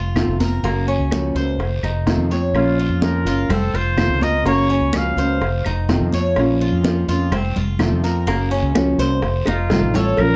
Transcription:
Already playing: fretless electric bass F1, cuban tres F4
0.15 nylon-string guitar C3 D#3 A3 C4 F4, high bongo, low bongo, high conga, short guiro, claves
0.27 fretless electric bass F1
0.39 nylon-string guitar A3 C4 F4, cuban tres A#4, high conga, short guiro
0.63 fretless electric bass F#1, nylon-string guitar C#3 A#3 C#4 F#4, cuban tres A#3, high bongo, high conga, long guiro
0.88 cuban tres C#4, high bongo, high conga
0.99 fretless electric bass C#2
1.11 nylon-string guitar C#3 F3 A#3 C#4 F#4, high bongo, high conga, short guiro, claves
1.35 fretless electric bass C#2, nylon-string guitar A#3 C#4 F#4, cuban tres C5, high conga, short guiro
1.58 fretless electric bass F1, muted nylon-string guitar stroke, high bongo, high conga, long guiro
1.83 fretless electric bass F1, cuban tres D#4, high bongo, high conga, claves
2.06 nylon-string guitar C3 D#3 A3 C4 F4, high bongo, low bongo, high conga, short guiro
2.18 fretless electric bass F2
2.30 nylon-string guitar A3 C4 F4, cuban tres C#5, high bongo, short guiro
2.53 fretless electric bass A#1, nylon-string guitar F3 A#3 C#4 F4, trumpet F4, high bongo, high conga, long guiro, claves
2.79 cuban tres F4, high conga
2.90 fretless electric bass F2
3.02 nylon-string guitar F3 A#3 C#4 F4, trumpet A#4, high bongo, high conga, short guiro
3.25 fretless electric bass F#1, nylon-string guitar A#3 C#4 F4, cuban tres F4, high conga, short guiro
3.49 fretless electric bass F1, cuban tres C4, trumpet A4, muted nylon-string guitar stroke, high bongo, high conga, low conga, long guiro, claves
3.74 fretless electric bass F1, cuban tres F4, trumpet C5, high conga
3.97 nylon-string guitar C3 D#3 A3 C4 F4, high bongo, low bongo, high conga, short guiro, claves
4.09 fretless electric bass C#2
4.20 nylon-string guitar A3 C4 F4, cuban tres A#4, trumpet D#5, high conga, short guiro
4.44 fretless electric bass F#1, nylon-string guitar C#3 A#3 C#4 F#4, cuban tres A#3, trumpet C#5, high bongo, high conga, long guiro
4.70 cuban tres C#4, high bongo, high conga
4.81 fretless electric bass C#2
4.92 nylon-string guitar C#3 F3 A#3 C#4 F#4, high bongo, high conga, short guiro, claves
4.97 trumpet F5
5.17 fretless electric bass C#2, nylon-string guitar A#3 C#4 F#4, cuban tres C5, high conga, short guiro
5.41 fretless electric bass F1, muted nylon-string guitar stroke, high bongo, high conga, long guiro
5.65 fretless electric bass F1, cuban tres D#4, high bongo, high conga, claves
5.88 nylon-string guitar C3 D#3 A3 C4 F4, high bongo, low bongo, high conga, short guiro
6.01 fretless electric bass F2
6.12 nylon-string guitar A3 C4 F4, cuban tres C#5, high bongo, high conga, short guiro
6.36 fretless electric bass A#1, nylon-string guitar F3 A#3 C#4 F4, high bongo, high conga, long guiro, claves
6.61 cuban tres F4, high conga
6.72 fretless electric bass F2
6.84 nylon-string guitar F3 A#3 C#4 F4, high bongo, high conga, short guiro
7.08 fretless electric bass F2, nylon-string guitar A#3 C#4 F4, cuban tres F4, high conga, short guiro
7.32 fretless electric bass F1, cuban tres C4, muted nylon-string guitar stroke, high bongo, high conga, low conga, long guiro, claves
7.56 fretless electric bass F1, cuban tres F4, high conga, low conga
7.79 nylon-string guitar C3 D#3 A3 C4 F4, high bongo, low bongo, high conga, short guiro, claves
7.92 fretless electric bass F2
8.03 nylon-string guitar A3 C4 F4, cuban tres A#4, short guiro
8.27 fretless electric bass F#1, nylon-string guitar C#3 A#3 C#4 F#4, cuban tres A#3, high bongo, high conga, long guiro
8.51 cuban tres C#4, high bongo, high conga
8.62 fretless electric bass C#2
8.74 nylon-string guitar C#3 F3 A#3 C#4 F#4, high bongo, high conga, short guiro, claves
8.98 fretless electric bass C2, nylon-string guitar A#3 C#4 F#4, cuban tres C5, high conga, short guiro
9.21 fretless electric bass F1, muted nylon-string guitar stroke, high bongo, high conga, long guiro
9.46 fretless electric bass F1, cuban tres D#4, trumpet F4, high bongo, high conga, claves
9.70 nylon-string guitar C3 D#3 A3 C4 F4, high bongo, low conga, short guiro
9.82 fretless electric bass A1
9.94 nylon-string guitar A3 C4 F4, trumpet A4, cuban tres C#5, low bongo, low conga, short guiro
10.17 fretless electric bass A#1, nylon-string guitar F3 A#3 C#4 F4, trumpet A#4, cowbell, high conga, long guiro, claves

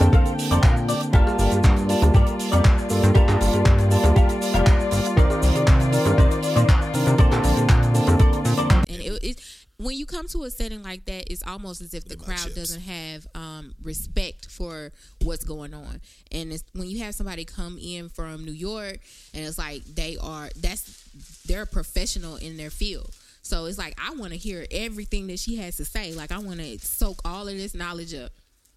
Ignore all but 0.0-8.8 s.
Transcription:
Already playing: tine electric piano D3 A#3 C4 A5, string section G4 G5
0.00 analog synth bass F2, muted clean electric guitar stroke, closed hi-hat, cowbell, shaker
0.13 clean electric guitar A4 A#4 C5 F5, kick, closed hi-hat, shaker
0.26 closed hi-hat, shaker
0.39 open hi-hat, shaker
0.51 analog synth bass F1, clean electric guitar A4 A#4 C5 D5, closed hi-hat, shaker
0.63 analog synth bass A#2, clean electric guitar F5, kick, clap, closed hi-hat, shaker
0.76 muted clean electric guitar stroke, shaker
0.89 clean electric guitar D5, open hi-hat, shaker
1.01 muted clean electric guitar stroke, closed hi-hat, shaker
1.13 analog synth bass G1, tine electric piano G3 A#3 F4 A5, string section F4 D5, clean electric guitar G4 A4 A#4 F5, kick, closed hi-hat, shaker
1.27 cowbell, shaker
1.39 analog synth bass G1, open hi-hat, shaker
1.52 analog synth bass G2, closed hi-hat, cowbell, shaker
1.64 analog synth bass G2, kick, clap, closed hi-hat, shaker
1.76 closed hi-hat, shaker
1.88 tine electric piano G3 A#3 F4 A5, open hi-hat, shaker
2.02 analog synth bass D2, muted clean electric guitar stroke, closed hi-hat, cowbell, shaker
2.14 analog synth bass G2, clean electric guitar G4 A4 A#4 D5, kick, closed hi-hat, shaker
2.27 closed hi-hat, shaker
2.39 open hi-hat, shaker
2.52 analog synth bass F2, clean electric guitar G4 A4 A#4 D5, closed hi-hat, shaker
2.65 kick, clap, closed hi-hat, shaker
2.77 muted clean electric guitar stroke, shaker
2.90 analog synth bass G2, tine electric piano G3 A#3 F4 A4, open hi-hat, shaker
3.03 analog synth bass G2, muted clean electric guitar stroke, closed hi-hat, shaker
3.15 analog synth bass G2, tine electric piano G3 A#3 F4 A5, clean electric guitar G4 A4 A#4 F5, kick, closed hi-hat, shaker
3.29 analog synth bass G2, clap, cowbell, shaker
3.41 analog synth bass G1, open hi-hat, shaker
3.53 analog synth bass G2, closed hi-hat, cowbell, shaker
3.66 analog synth bass G2, kick, clap, closed hi-hat, shaker
3.78 closed hi-hat, shaker
3.90 tine electric piano G3 A#3 F4 A5, open hi-hat, shaker
4.04 analog synth bass D2, muted clean electric guitar stroke, closed hi-hat, cowbell, shaker
4.16 clean electric guitar G4 A4 A#4 F5, kick, closed hi-hat, shaker
4.29 closed hi-hat, shaker
4.42 open hi-hat, shaker
4.54 analog synth bass F1, clean electric guitar G4 A4 A#4 F5, closed hi-hat, shaker
4.67 kick, clap, closed hi-hat, shaker
4.79 muted clean electric guitar stroke, shaker
4.91 analog synth bass G1, open hi-hat, shaker
5.05 muted clean electric guitar stroke, closed hi-hat, shaker
5.16 analog synth bass C2, tine electric piano D#3 C4 A#4 D5, clean electric guitar D#4 A#4 C5 D5, kick, closed hi-hat, shaker
5.30 cowbell, shaker
5.43 analog synth bass C2, open hi-hat, shaker
5.55 analog synth bass C3, closed hi-hat, cowbell, shaker
5.67 analog synth bass C3, kick, clap, closed hi-hat, shaker
5.80 closed hi-hat, shaker
5.92 tine electric piano D#3 C4 A#4 D5, open hi-hat, shaker
6.05 analog synth bass G2, muted clean electric guitar stroke, closed hi-hat, cowbell, shaker
6.18 analog synth bass C3, clean electric guitar D#4 A#4 C5 D5, kick, closed hi-hat, shaker
6.31 closed hi-hat, shaker
6.43 open hi-hat, shaker
6.56 analog synth bass A#2, clean electric guitar D#4 A#4 C5 D5, closed hi-hat, shaker
6.69 kick, clap, closed hi-hat, shaker
6.81 muted clean electric guitar stroke, shaker
6.93 analog synth bass C3, tine electric piano D#3 C4 D4 A#4, open hi-hat, shaker
7.06 analog synth bass C3, muted clean electric guitar stroke, closed hi-hat, shaker
7.18 analog synth bass A#2, tine electric piano D3 A#3 C4 A5, clean electric guitar A4 A#4 C5 D5, kick, closed hi-hat, shaker
7.31 analog synth bass A#2, clap, closed hi-hat, cowbell, shaker
7.44 analog synth bass A#1, open hi-hat, shaker
7.57 analog synth bass A#2, closed hi-hat, cowbell, shaker
7.69 analog synth bass A#2, kick, clap, closed hi-hat, shaker
7.83 closed hi-hat, shaker
7.94 tine electric piano D3 A#3 C4 A5, open hi-hat, shaker
8.07 analog synth bass F2, muted clean electric guitar stroke, closed hi-hat, cowbell, shaker
8.19 clean electric guitar A4 A#4 C5 D5, kick, closed hi-hat, shaker
8.33 closed hi-hat, shaker
8.45 analog synth bass A#2, open hi-hat, shaker
8.57 analog synth bass F2, clean electric guitar A4 A#4 C5 D5, closed hi-hat, shaker
8.70 analog synth bass F2, kick, clap, closed hi-hat, high tom, shaker

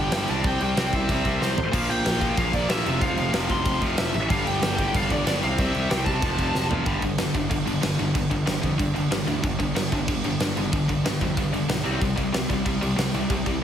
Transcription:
Already playing: distorted electric guitar G2 D3 G3, lead electric guitar G5
0.12 picked electric bass G1, distorted electric guitar G2 D3 G3, lead electric guitar G5, snare, crash
0.27 picked electric bass C2, distorted electric guitar C3 G3 C4, lead electric guitar A5, crash
0.44 picked electric bass C2, lead electric guitar G5, kick, crash
0.60 picked electric bass C2, lead electric guitar G5, crash
0.75 picked electric bass C2, distorted electric guitar C3 G3 C4, lead electric guitar G5, snare, crash
0.93 picked electric bass C2, lead electric guitar E5, kick, crash
1.09 picked electric bass C2, kick, crash
1.24 picked electric bass C2, distorted electric guitar C3 G3 C4, kick, crash
1.41 picked electric bass C2, lead electric guitar C5, snare
1.56 picked electric bass A1, floor tom
1.72 picked electric bass A#1, distorted electric guitar A#2 F3 A#3, lead electric guitar F5, kick, crash
1.89 picked electric bass A#1, lead electric guitar G5, crash
2.04 picked electric bass A#1, snare, crash
2.21 distorted electric guitar A#2 F3 A#3, kick, crash
2.37 picked electric bass A#1, lead electric guitar F5, kick, crash
2.53 picked electric bass A#1, lead electric guitar D5, kick, crash
2.68 picked electric bass A#1, distorted electric guitar A#2 F3 A#3, lead electric guitar E5, snare, crash
2.85 picked electric bass F1, distorted electric guitar F2 C3 F3, crash
3.01 picked electric bass F1, lead electric guitar F5, kick, crash
3.17 picked electric bass F1, crash
3.31 picked electric bass F1, distorted electric guitar F2 C3 F3, snare, crash
3.50 picked electric bass F1, lead electric guitar C6, kick, crash
3.66 picked electric bass F1, kick, crash
3.80 picked electric bass F1, distorted electric guitar F2 C3 F3, kick, crash
3.98 picked electric bass F1, lead electric guitar E5, snare, crash
4.14 picked electric bass A1, crash
4.29 picked electric bass G1, distorted electric guitar G2 D3 G3, lead electric guitar F5, kick, crash
4.45 picked electric bass G1, lead electric guitar G5, crash
4.62 picked electric bass G1, snare, crash
4.76 distorted electric guitar G2 D3 G3, kick, crash
4.94 picked electric bass G1, lead electric guitar F5, kick, crash
5.10 picked electric bass G1, lead electric guitar D5, kick, crash
5.25 picked electric bass G1, distorted electric guitar G2 D3 G3, lead electric guitar D5, snare, crash
5.40 picked electric bass C2, distorted electric guitar C3 G3 C4, lead electric guitar F5, crash
5.58 picked electric bass C2, lead electric guitar E5, kick, crash
5.74 picked electric bass C2, crash
5.89 picked electric bass C2, distorted electric guitar C3 G3 C4, lead electric guitar G5, snare, crash
6.05 picked electric bass C2, lead electric guitar A5, kick, crash
6.21 picked electric bass F1, distorted electric guitar F2 C3 F3, kick, crash
6.38 picked electric bass F1, kick, crash
6.55 picked electric bass F1, snare
6.70 picked electric bass F1, distorted electric guitar F2 C3 F3, floor tom
6.86 picked electric bass G1, distorted electric guitar G2 D3 G3, kick, crash
7.02 picked electric bass G1, distorted electric guitar G2 D3, kick, crash
7.18 picked electric bass G1, distorted electric guitar G2 D3, snare, crash
7.34 picked electric bass G1, distorted electric guitar G2 D3, kick, crash
7.50 picked electric bass G1, distorted electric guitar G2 D3, kick, crash
7.66 picked electric bass G1, distorted electric guitar G2 D3, crash
7.82 picked electric bass G1, distorted electric guitar G2 D3, snare, crash
7.99 picked electric bass G1, distorted electric guitar G2 D3, crash
8.15 picked electric bass G1, distorted electric guitar G2 D3, kick, crash
8.31 picked electric bass G1, distorted electric guitar G2 D3, kick, crash
8.46 picked electric bass G1, distorted electric guitar G2 D3, snare, crash
8.62 picked electric bass F2, distorted electric guitar G2 D3, kick, crash
8.78 distorted electric guitar G2 D3, picked electric bass G2, kick, crash
8.94 picked electric bass G1, distorted electric guitar G2 D3, crash
9.11 picked electric bass G1, distorted electric guitar G2 D3, snare, crash
9.27 picked electric bass D2, distorted electric guitar G2 D3, crash
9.42 picked electric bass G1, distorted electric guitar G2 D3, kick, crash
9.59 picked electric bass G1, distorted electric guitar G2 D3, kick, crash
9.75 picked electric bass G1, distorted electric guitar G2 D3, snare, crash
9.92 picked electric bass G1, distorted electric guitar G2 D3, kick, crash
10.08 picked electric bass G1, distorted electric guitar G2 D3, kick, crash
10.24 picked electric bass G1, distorted electric guitar G2 D3, crash
10.40 picked electric bass G1, distorted electric guitar G2 D3, snare, crash
10.56 picked electric bass G1, distorted electric guitar G2 D3, crash
10.72 picked electric bass G1, distorted electric guitar G2 D3, kick, crash
10.88 picked electric bass G1, distorted electric guitar G2 D3, kick, crash
11.04 picked electric bass G1, distorted electric guitar G2 D3, snare, crash
11.21 picked electric bass F2, distorted electric guitar G2 D3, kick, crash
11.37 distorted electric guitar G2 D3, picked electric bass G2, kick, crash
11.53 picked electric bass G1, distorted electric guitar G2 D3, crash
11.69 picked electric bass B1, distorted electric guitar G2 D3, snare, crash
11.84 picked electric bass C2, distorted electric guitar C3 G3 C4, crash
12.01 picked electric bass C2, distorted electric guitar C3 G3, kick, crash
12.16 picked electric bass C2, distorted electric guitar C3 G3, kick, crash
12.32 picked electric bass C2, distorted electric guitar C3 G3, snare, crash
12.49 picked electric bass C2, distorted electric guitar C3 G3, kick, crash
12.65 picked electric bass C2, distorted electric guitar C3 G3, kick, crash
12.81 picked electric bass C2, distorted electric guitar C3 G3, crash
12.96 picked electric bass C2, distorted electric guitar C3 G3, snare, crash
13.14 picked electric bass C2, distorted electric guitar C3 G3, crash
13.30 picked electric bass C2, distorted electric guitar C3 G3, kick, crash
13.46 picked electric bass C2, distorted electric guitar C3 G3, kick, crash

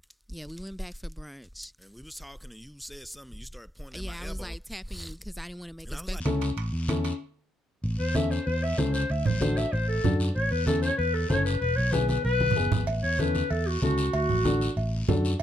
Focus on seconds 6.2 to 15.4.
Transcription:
6.25 fingered electric bass C#2, upright piano C#4 E4 A4, high conga, high timbale, short guiro
6.41 high timbale, short guiro
6.57 fingered electric bass A1, high timbale, long guiro
6.73 fingered electric bass E2
6.88 upright piano C#4 E4 A4, high conga, high timbale, short guiro
7.04 high timbale, short guiro
7.84 fingered electric bass A1, long guiro
7.99 fingered electric bass E2, clarinet C5
8.15 upright piano C#4 E4 A4, clarinet E5, high conga, short guiro
8.31 clarinet C5, short guiro
8.46 fingered electric bass E2, clarinet C5, long guiro
8.63 clarinet E5
8.78 fingered electric bass C#2, upright piano C#4 E4 A4, clarinet C5, high conga, short guiro
8.94 clarinet C5, short guiro
9.10 fingered electric bass D2, clarinet E5, long guiro
9.26 fingered electric bass A1, clarinet C5, low conga
9.40 upright piano D4 F#4 A4, clarinet C5, high conga, short guiro
9.57 clarinet E5, short guiro
9.72 fingered electric bass A1, clarinet C5, long guiro
9.88 clarinet A4
10.04 fingered electric bass F#2, upright piano D4 F#4 A4, high conga, low conga, short guiro
10.20 short guiro
10.35 fingered electric bass A1, clarinet C#5, long guiro
10.51 fingered electric bass E2, clarinet B4
10.66 upright piano C#4 E4 A4, clarinet A4, high conga, short guiro
10.82 clarinet C#5, short guiro
10.98 fingered electric bass E2, clarinet B4, long guiro
11.14 clarinet A4
11.29 fingered electric bass F#1, upright piano C#4 E4 A4, clarinet C#5, high conga, short guiro
11.45 clarinet B4, short guiro
11.60 fingered electric bass E1, clarinet B4, long guiro
11.76 fingered electric bass B1, clarinet C#5
11.91 upright piano B3 E4 G#4, clarinet B4, high conga, short guiro
12.08 clarinet B4, high conga, short guiro
12.24 fingered electric bass B1, clarinet B4, long guiro
12.41 high conga
12.51 low conga
12.56 fingered electric bass F#1, upright piano B3 E4 G#4, short guiro
12.72 fingered electric bass G#1, low conga, short guiro
12.87 fingered electric bass A1, cowbell, long guiro
13.03 fingered electric bass E2, clarinet C#5
13.19 upright piano C#4 E4 A4, clarinet B4, high conga, short guiro
13.35 high conga, short guiro
13.50 fingered electric bass E2, clarinet A4, cowbell, long guiro
13.67 clarinet F#4
13.82 fingered electric bass C#2, upright piano C#4 E4 A4, clarinet F#4, high conga, short guiro
13.98 short guiro
14.13 fingered electric bass D2, clarinet F#4, cowbell, long guiro
14.29 fingered electric bass A1, low conga
14.45 upright piano D4 F#4 A4, high conga, short guiro
14.61 short guiro
14.77 fingered electric bass A1, cowbell, long guiro
15.08 fingered electric bass F#2, upright piano D4 F#4 A4, high conga, low conga, low timbale, short guiro
15.25 short guiro

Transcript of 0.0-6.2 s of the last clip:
yeah we went back for brunch and we was talking, and you said something. You started pointing at yeah I elbow. was like tapping you because I didn't want to make and a I was like,